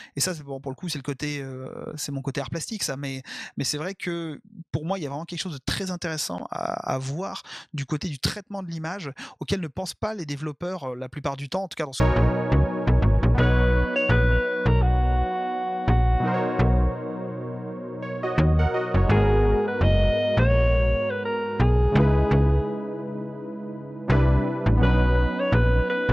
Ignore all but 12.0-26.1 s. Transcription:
Already playing: fm bass B1, synth keys B2 F#3 D#4 A#4 B4 G#5
12.00 synth keys C#5
12.16 fm bass A#1
12.52 fm bass C#2
12.87 fm bass B1
13.02 fm bass G#1
13.23 fm bass A#1
13.34 fm bass B1, synth keys F#3 B3 D#4
13.39 alto saxophone B4, synth keys B4 C#5
13.95 alto saxophone C#5
14.09 fm bass A#1, alto saxophone B4
14.66 fm bass B1, alto saxophone A#4
14.82 alto saxophone F#4
15.88 fm bass A#1, alto saxophone F#4
16.20 synth keys B2 F#3 D#4
16.26 synth keys A#4 C5
16.34 synth keys C#5
16.59 fm bass B1
18.02 synth keys C#5
18.23 synth keys F#4 D#5
18.38 fm bass D#2
18.59 synth keys A#4 F#5
18.74 synth keys F#4 D#5
18.94 fm bass F#1, synth keys C#5
19.06 fm bass G#1, synth keys G#2 G#3 A#3
19.11 synth keys F#4 A#4, alto saxophone G#4
19.16 synth keys B3
19.68 alto saxophone B4
19.81 fm bass F#1, alto saxophone D#5
20.37 fm bass A#1, alto saxophone C#5
21.10 alto saxophone B4
21.25 alto saxophone A#4
21.60 fm bass B1, alto saxophone G#4
21.92 fm bass C#2, synth keys C#3 G#3 D#4
21.97 synth keys E4 B4
22.31 fm bass C#2
24.08 fm bass C2, synth keys C3 G3 D4 E4 B4
24.66 fm bass A1
24.77 fm bass B1, synth keys F#3 B3 C#4
24.83 synth keys D4 B4, alto saxophone B4
24.89 synth keys D#4
25.39 alto saxophone C#5
25.52 fm bass A#1, alto saxophone B4
25.90 alto saxophone B4
26.09 fm bass B1

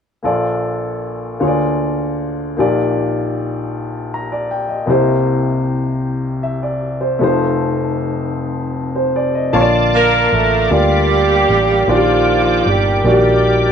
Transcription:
0.23 grand piano A#1 A#2 A#3 F4 A4 D5
1.39 grand piano D2 D3 A#3 F4 G#4 C#5
1.48 grand piano D5
2.57 grand piano A#1 A#2 A#3 D#4 G4 D5
4.14 grand piano A#5
4.32 grand piano D5
4.51 grand piano G5
4.69 grand piano D#5
4.86 grand piano C2 C3 A#3 E4 G4
4.90 grand piano C5
6.43 grand piano E5
6.63 grand piano D5
7.01 grand piano C5
7.19 grand piano F1 F2 A3 D#4 F4
7.24 grand piano C5
8.95 grand piano C5
9.16 grand piano D5
9.35 grand piano D#5
9.53 fingered electric bass A#1, grand piano D3 A#3 F4 C#5 A5, tonewheel organ D5 F5 A5 D6
9.61 grand piano D5
9.94 tenor saxophone A#3, horn section D4 F4 A#4
10.32 fingered electric bass A1, tenor saxophone A3
10.70 fingered electric bass D2, grand piano D3 A#3 F4 A#4 D5, tenor saxophone G3, horn section G4
10.74 horn section A#3
11.49 fingered electric bass A1
11.86 fingered electric bass A#1, grand piano A#2 D#3 A#3 F#4 D5, tenor saxophone F3, horn section F4, tonewheel organ A#4 D5 G5
11.90 horn section D4
11.95 grand piano G4
12.66 fingered electric bass G1, tenor saxophone G3, horn section G4
13.04 fingered electric bass A#1, grand piano D#3 A#3 F#4 D5, tenor saxophone G3, horn section D4 D#4
13.08 horn section G4, grand piano G4

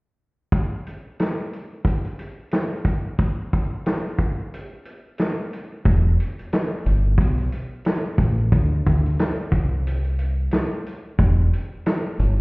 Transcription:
0.52 kick, closed hi-hat
0.87 closed hi-hat
1.19 snare, closed hi-hat
1.53 closed hi-hat
1.85 kick, closed hi-hat
2.04 closed hi-hat
2.19 closed hi-hat
2.51 snare, closed hi-hat
2.85 kick, closed hi-hat
3.19 kick, closed hi-hat
3.53 kick, closed hi-hat
3.86 snare, closed hi-hat
4.19 kick, closed hi-hat
4.54 closed hi-hat
4.85 closed hi-hat
5.18 snare, closed hi-hat
5.53 closed hi-hat
5.85 fingered electric bass E1, kick, closed hi-hat
6.20 closed hi-hat
6.39 closed hi-hat
6.53 snare, closed hi-hat
6.86 fingered electric bass G1, closed hi-hat
7.18 fingered electric bass B1, kick, closed hi-hat
7.38 closed hi-hat
7.52 closed hi-hat
7.85 snare, closed hi-hat
8.18 fingered electric bass A1, kick, closed hi-hat
8.52 fingered electric bass D2, kick, closed hi-hat
8.86 fingered electric bass D2, kick, closed hi-hat
9.06 closed hi-hat
9.19 snare, closed hi-hat
9.52 fingered electric bass C2, kick, closed hi-hat
9.87 closed hi-hat
10.04 closed hi-hat
10.19 closed hi-hat
10.51 snare, closed hi-hat
10.86 closed hi-hat
11.19 fingered electric bass E1, kick, closed hi-hat
11.53 closed hi-hat
11.86 snare, closed hi-hat
12.19 fingered electric bass G1, closed hi-hat

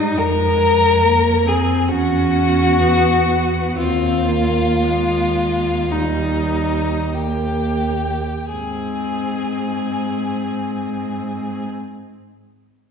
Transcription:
Already playing: cello G#2, viola G3, violin D#4 D#5
0.17 cello F2, viola G#3, violin A#4 A#5
1.03 viola A#3
1.47 viola C4, violin G#4 G#5
1.89 cello E2, viola C#4, violin F#4 F#5
2.79 viola B3
3.26 viola B3
3.76 cello D#2, viola C4, violin F4 F5
4.28 viola A#3
4.81 viola G#3
5.91 viola G3, violin D#4 D#5
7.13 viola A#3, violin G4 G5
8.51 cello G#2, viola C4, violin G#4 G#5

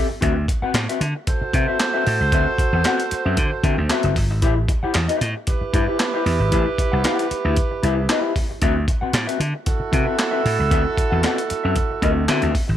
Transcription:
0.09 muted clean electric guitar stroke
0.21 slap bass D2, clean electric guitar C4 F#4 B4 E5, kick, closed hi-hat
0.35 muted clean electric guitar stroke
0.48 muted clean electric guitar stroke, kick, closed hi-hat
0.62 clean electric guitar C4 F#4 B4 F#5, muted slap bass stroke
0.74 slap bass A2, muted clean electric guitar stroke, snare, clap, closed hi-hat
0.89 clean electric guitar C4 F#4 B4 E5, closed hi-hat
1.01 slap bass D3, muted clean electric guitar stroke, closed hi-hat
1.15 muted clean electric guitar stroke
1.27 horn section F#4 A4 C5, muted clean electric guitar stroke, kick, closed hi-hat
1.41 muted slap bass stroke, muted clean electric guitar stroke
1.53 slap bass C3, clean electric guitar C4 F#4 B4 E5, kick, closed hi-hat
1.68 clean electric guitar C4 F#4 B4 E5
1.79 snare, clap, closed hi-hat
1.94 clean electric guitar C4 F#4 B4 E5
2.06 slap bass A2, muted clean electric guitar stroke, open hi-hat
2.20 slap bass C#2, muted clean electric guitar stroke
2.32 slap bass D2, clean electric guitar C4 F#4 B4 E5, kick, closed hi-hat
2.47 muted clean electric guitar stroke
2.58 muted clean electric guitar stroke, kick, closed hi-hat
2.73 slap bass E2, clean electric guitar C4 F#4 B4 F#5
2.84 clean electric guitar C4 F#4 B4 F#5, snare, clap, closed hi-hat
3.00 closed hi-hat
3.11 muted clean electric guitar stroke, muted slap bass stroke, closed hi-hat
3.25 slap bass F#2, clean electric guitar C4 F#4 B4 E5
3.37 slap bass D3, kick, closed hi-hat
3.51 muted clean electric guitar stroke
3.63 slap bass D3, clean electric guitar C4 F#4 B4 E5, kick, closed hi-hat
3.77 slap bass D2, muted clean electric guitar stroke
3.89 clean electric guitar C4 F#4 B4 E5, snare, clap, closed hi-hat
4.03 slap bass F#1, closed hi-hat
4.16 slap bass G1, muted clean electric guitar stroke, kick, open hi-hat
4.30 slap bass G#1, muted clean electric guitar stroke
4.42 slap bass A1, clean electric guitar E4 G4 C5 E5, kick, closed hi-hat
4.56 muted clean electric guitar stroke
4.68 muted clean electric guitar stroke, kick, closed hi-hat
4.83 clean electric guitar E4 G4 C5 F#5, muted slap bass stroke
4.94 slap bass E2, snare, clap, closed hi-hat
5.08 clean electric guitar E4 G4 C5 E5, closed hi-hat
5.21 slap bass A2, muted clean electric guitar stroke, closed hi-hat
5.36 muted clean electric guitar stroke
5.47 horn section E4 G4 B4, muted clean electric guitar stroke, kick, closed hi-hat
5.61 muted slap bass stroke, muted clean electric guitar stroke
5.73 slap bass G2, clean electric guitar E4 G4 C5 E5, kick, closed hi-hat
5.88 clean electric guitar E4 G4 C5 E5
5.99 snare, clap, closed hi-hat
6.14 clean electric guitar E4 G4 C5 E5
6.26 slap bass E2, open hi-hat
6.40 slap bass G#1, muted clean electric guitar stroke
6.52 slap bass A1, clean electric guitar E4 G4 C5 E5, kick, closed hi-hat
6.66 muted clean electric guitar stroke
6.78 muted clean electric guitar stroke, kick, closed hi-hat
6.92 slap bass C2, clean electric guitar E4 G4 C5 F#5
7.04 clean electric guitar E4 G4 C5 F#5, snare, clap, closed hi-hat
7.19 closed hi-hat
7.31 muted clean electric guitar stroke, muted slap bass stroke, closed hi-hat
7.44 slap bass D2, clean electric guitar E4 G4 C5 E5
7.56 kick, closed hi-hat
7.71 muted clean electric guitar stroke
7.83 slap bass C2, clean electric guitar E4 G4 C5 E5, closed hi-hat
7.97 muted clean electric guitar stroke
8.09 clean electric guitar E4 G4 C5 E5, snare, clap, closed hi-hat
8.36 muted clean electric guitar stroke, kick, open hi-hat
8.49 muted clean electric guitar stroke
8.62 slap bass D2, clean electric guitar C4 F#4 B4 E5, kick, closed hi-hat
8.76 muted clean electric guitar stroke
8.88 muted clean electric guitar stroke, kick, closed hi-hat
9.01 clean electric guitar C4 F#4 B4 F#5, muted slap bass stroke
9.13 slap bass A2, muted clean electric guitar stroke, snare, clap, closed hi-hat
9.27 clean electric guitar C4 F#4 B4 E5, closed hi-hat
9.40 slap bass D3, muted clean electric guitar stroke, closed hi-hat
9.54 muted clean electric guitar stroke
9.66 horn section E4 F#4 A4, muted clean electric guitar stroke, kick, closed hi-hat
9.80 muted slap bass stroke, muted clean electric guitar stroke
9.92 slap bass C3, clean electric guitar C4 F#4 B4 E5, kick, closed hi-hat
10.05 clean electric guitar C4 F#4 B4 E5
10.18 muted clean electric guitar stroke, snare, clap, closed hi-hat
10.31 clean electric guitar C4 F#4 B4 E5
10.44 slap bass A2, muted clean electric guitar stroke, open hi-hat
10.58 slap bass C#2, muted clean electric guitar stroke
10.70 slap bass D2, clean electric guitar C4 F#4 B4 E5, kick, closed hi-hat
10.84 muted clean electric guitar stroke
10.97 muted clean electric guitar stroke, kick, closed hi-hat
11.10 slap bass E2, clean electric guitar C4 F#4 B4 F#5
11.23 clean electric guitar C4 F#4 B4 F#5, snare, clap, closed hi-hat
11.38 closed hi-hat
11.50 muted clean electric guitar stroke, muted slap bass stroke, closed hi-hat
11.63 slap bass F#2, clean electric guitar C4 F#4 B4 E5
11.76 kick, closed hi-hat
11.91 muted clean electric guitar stroke
12.02 slap bass D2, clean electric guitar C4 F#4 B4 E5, kick, closed hi-hat
12.16 muted clean electric guitar stroke
12.28 slap bass D3, clean electric guitar C4 F#4 B4 E5, snare, clap, closed hi-hat
12.42 slap bass D2, closed hi-hat
12.53 muted clean electric guitar stroke, kick, open hi-hat
12.68 slap bass G#1, muted clean electric guitar stroke

